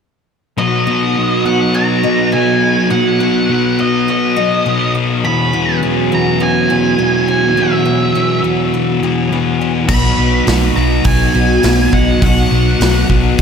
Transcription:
0.56 5.23 B2 medium
0.56 1.16 B2 medium
0.56 5.25 F#3 medium
0.56 0.86 F#3 medium
0.56 0.89 F#3 medium
0.56 0.87 B3 medium
0.56 5.24 D#4 medium
0.56 5.26 F#4 medium
0.56 1.45 D#5 medium
0.87 1.45 F#3 medium
0.87 1.17 F#3 medium
0.87 1.18 B3 medium
1.16 2.32 B2 medium
1.16 1.47 F#3 medium
1.16 1.45 B3 medium
1.45 1.74 F#3 medium
1.45 2.05 F#3 medium
1.45 2.03 B3 medium
1.45 1.76 F#5 loud
1.74 2.32 F#3 medium
1.74 2.33 A#5 loud
2.03 2.34 F#3 medium
2.03 2.35 B3 medium
2.03 3.49 D#4 medium
2.32 2.89 B2 medium
2.32 2.90 F#3 medium
2.32 2.92 F#3 medium
2.32 2.93 B3 medium
2.32 2.88 G#5 loud
2.90 3.48 B2 medium
2.90 3.20 F#3 medium
2.90 3.22 F#3 medium
2.90 3.20 B3 medium
2.90 3.80 F#5 medium
3.20 3.78 F#3 medium
3.20 3.50 F#3 medium
3.20 3.51 B3 medium
3.49 4.08 B2 medium
3.49 3.81 F#3 medium
3.49 3.78 B3 medium
3.78 4.08 F#3 medium
3.78 4.40 F#3 medium
3.78 4.37 B3 medium
3.78 4.09 D#5 medium
4.08 4.65 F#3 medium
4.08 4.92 D#5 medium
4.36 4.67 F#3 medium
4.36 4.68 B3 medium
4.36 5.24 D#4 medium
4.65 5.22 B2 medium
4.65 5.24 F#3 medium
4.65 5.26 F#3 medium
4.65 8.18 B3 medium
4.95 5.24 A#3 medium
5.23 9.89 E2 medium
5.23 5.82 E2 medium
5.23 9.87 B2 medium
5.23 5.54 B2 medium
5.23 5.52 E3 medium
5.23 6.12 F#3 medium
5.23 9.88 F#3 medium
5.23 9.90 B3 medium
5.23 9.90 C#4 medium
5.23 9.90 G#4 medium
5.23 5.79 B5 loud
5.53 5.82 B2 medium
5.53 5.84 E3 medium
5.53 6.40 B3 medium
5.82 6.98 E2 medium
5.82 6.13 B2 medium
5.82 6.11 E3 medium
5.82 7.27 C#4 medium
6.12 6.70 B2 medium
6.12 6.68 E3 medium
6.12 7.57 F#3 medium
6.12 6.42 A#5 loud
6.40 6.98 B3 medium
6.40 7.27 G#5 loud
6.69 6.98 B2 medium
6.69 7.00 E3 medium
6.69 8.15 G#4 medium
6.98 7.55 E2 medium
6.98 7.56 B2 medium
6.98 7.57 E3 medium
6.98 7.85 B3 medium
7.28 8.14 C#4 medium
7.28 7.58 G#5 medium
7.56 8.13 E2 medium
7.56 7.86 B2 medium
7.56 7.84 E3 loud
7.56 8.44 F#3 medium
7.56 8.41 E5 medium
7.85 8.14 B2 medium
7.85 8.15 E3 medium
7.85 8.73 B3 medium
8.14 8.72 E2 medium
8.14 8.44 B2 medium
8.14 8.42 E3 medium
8.14 9.60 C#4 medium
8.43 9.02 B2 medium
8.43 8.99 E3 medium
8.43 9.89 F#3 medium
8.74 9.32 B3 medium
9.00 9.29 B2 medium
9.00 9.30 E3 medium
9.00 9.90 G#4 medium
9.29 9.86 E2 medium
9.29 9.86 B2 medium
9.29 9.88 E3 medium
9.29 12.82 B3 medium
9.61 9.90 C#4 medium
9.87 10.11 B1 loud
9.87 10.46 B2 medium
9.87 13.41 B2 medium
9.87 10.19 F#3 medium
9.87 13.41 F#3 medium
9.87 10.77 F#3 medium
9.87 10.16 B3 medium
9.87 13.41 D#4 medium
9.87 13.41 F#4 medium
9.87 10.43 B5 loud
9.87 kick loud
9.87 crash loud
10.17 10.40 B1 medium
10.17 10.47 F#3 medium
10.17 10.48 B3 medium
10.46 10.70 B1 loud
10.46 11.62 B2 medium
10.46 10.78 F#3 medium
10.46 10.75 B3 medium
10.46 11.92 D#4 medium
10.46 snare loud
10.46 open hi-hat medium
10.75 10.98 B1 medium
10.75 12.22 F#3 medium
10.75 11.37 F#3 medium
10.75 11.34 B3 medium
10.75 11.05 A#5 loud
11.05 11.28 B1 medium
11.05 11.95 G#5 loud
11.05 kick loud
11.05 open hi-hat medium
11.34 11.57 B1 medium
11.34 11.64 F#3 medium
11.34 11.65 B3 medium
11.34 13.41 F#4 medium
11.63 11.86 B1 loud
11.63 12.20 B2 medium
11.63 12.23 F#3 medium
11.63 12.24 B3 medium
11.63 snare loud
11.63 open hi-hat medium
11.93 12.15 B1 medium
11.93 12.80 D#4 medium
11.93 12.23 F#5 medium
11.93 kick medium
12.22 12.44 B1 loud
12.22 12.78 B2 medium
12.22 13.09 F#3 medium
12.22 12.53 F#3 medium
12.22 12.51 B3 medium
12.22 13.07 F#5 medium
12.22 kick loud
12.22 open hi-hat medium
12.51 12.74 B1 medium
12.51 12.81 F#3 medium
12.51 12.82 B3 medium
12.80 13.02 B1 medium
12.80 13.38 B2 medium
12.80 13.12 F#3 medium
12.80 13.09 B3 medium
12.80 13.41 D#4 medium
12.80 snare loud
12.80 open hi-hat medium
13.09 13.32 B1 medium
13.09 13.41 F#3 medium
13.09 13.41 B3 medium
13.09 kick medium

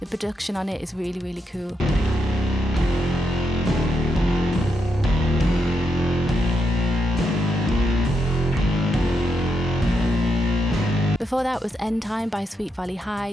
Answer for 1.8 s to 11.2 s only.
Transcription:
1.88 2.73 C1 loud
1.88 2.76 C2 loud
1.88 2.76 G2 loud
1.88 2.75 C3 loud
1.88 kick medium
1.88 open hi-hat medium
2.76 3.61 F1 loud
2.76 3.64 F2 loud
2.76 3.64 C3 medium
2.76 3.64 F3 loud
2.76 kick loud
2.76 open hi-hat medium
3.65 4.13 D#1 medium
3.65 4.15 D#2 loud
3.65 4.15 A#2 loud
3.65 4.16 D#3 loud
3.65 snare loud
3.65 open hi-hat medium
4.15 4.51 F1 medium
4.15 4.52 F2 medium
4.15 4.52 C3 loud
4.15 4.52 F3 loud
4.15 kick loud
4.52 5.02 C1 medium
4.52 4.94 C2 medium
4.52 4.95 G2 medium
4.52 open hi-hat medium
5.04 5.39 D#1 loud
5.04 5.40 D#2 medium
5.04 5.40 A#2 loud
5.04 5.40 D#3 loud
5.04 kick loud
5.40 6.26 F1 loud
5.40 6.28 F2 loud
5.40 6.28 C3 loud
5.40 6.28 F3 loud
5.40 kick loud
5.40 crash medium
6.29 7.14 A#1 loud
6.29 7.16 A#2 loud
6.29 7.17 F3 loud
6.29 7.17 A#3 loud
6.29 kick loud
6.29 open hi-hat medium
7.17 7.66 G#1 medium
7.17 7.67 G#2 loud
7.17 7.68 D#3 loud
7.17 7.68 G#3 loud
7.17 snare loud
7.17 open hi-hat medium
7.67 8.03 A#1 medium
7.67 8.04 A#2 loud
7.67 8.04 F3 medium
7.67 8.05 A#3 loud
7.67 kick loud
8.05 8.54 F1 medium
8.05 8.47 F2 medium
8.05 8.47 C3 medium
8.05 open hi-hat medium
8.56 8.91 G#1 loud
8.56 8.93 G#2 medium
8.56 8.93 D#3 loud
8.56 8.93 G#3 loud
8.56 kick loud
8.93 9.78 F1 loud
8.93 9.81 F2 loud
8.93 9.81 C3 loud
8.93 9.82 F3 loud
8.93 kick loud
8.93 open hi-hat medium
9.82 10.67 A#1 loud
9.82 10.69 A#2 medium
9.82 10.70 F3 loud
9.82 10.70 A#3 medium
9.82 kick loud
9.82 open hi-hat medium
10.70 11.16 G#1 medium
10.70 11.16 G#2 medium
10.70 11.16 D#3 loud
10.70 11.16 G#3 loud
10.70 snare medium

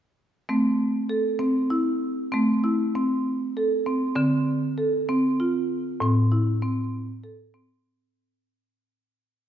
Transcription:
0.49 2.29 A3 medium
0.49 1.10 C4 medium
1.09 1.41 A4 medium
1.39 1.71 C4 medium
1.70 2.32 E4 medium
2.32 4.14 A3 medium
2.32 2.63 C4 medium
2.64 2.94 E4 medium
2.95 3.56 C4 medium
3.57 3.87 A4 medium
3.86 4.14 C4 medium
4.16 5.97 D3 medium
4.16 4.78 C4 medium
4.78 5.09 A4 medium
5.09 5.40 C4 medium
5.40 6.01 F4 medium
6.00 7.81 A2 medium
6.00 6.32 C4 medium
6.32 6.62 E4 medium
6.62 7.24 C4 medium
7.24 7.54 A4 medium
7.54 7.85 C4 medium

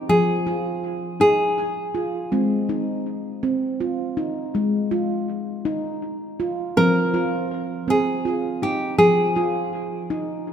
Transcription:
0.00 0.46 D#4 medium
0.09 2.28 F3 medium
0.09 0.79 G#4 medium
0.47 1.21 F4 medium
1.20 1.94 D#4 medium
1.20 2.00 G#4 medium
1.95 2.32 F4 medium
2.32 4.50 G#3 medium
2.32 2.69 C4 medium
2.69 3.43 D#4 medium
3.43 3.80 C4 medium
3.80 4.17 F4 medium
4.17 4.91 D#4 medium
4.55 6.73 G#3 medium
4.91 5.65 F4 medium
5.65 6.39 D#4 medium
6.40 6.77 F4 medium
6.77 8.95 F3 medium
6.77 7.14 C4 medium
6.77 7.47 A#4 medium
7.14 7.88 F4 medium
7.88 8.25 C4 medium
7.88 8.63 G#4 medium
8.25 8.62 F4 medium
8.62 9.36 D#4 medium
8.62 8.98 G4 medium
8.98 10.53 F3 medium
8.98 10.53 G#4 medium
9.36 10.10 F4 medium
10.10 10.53 D#4 medium

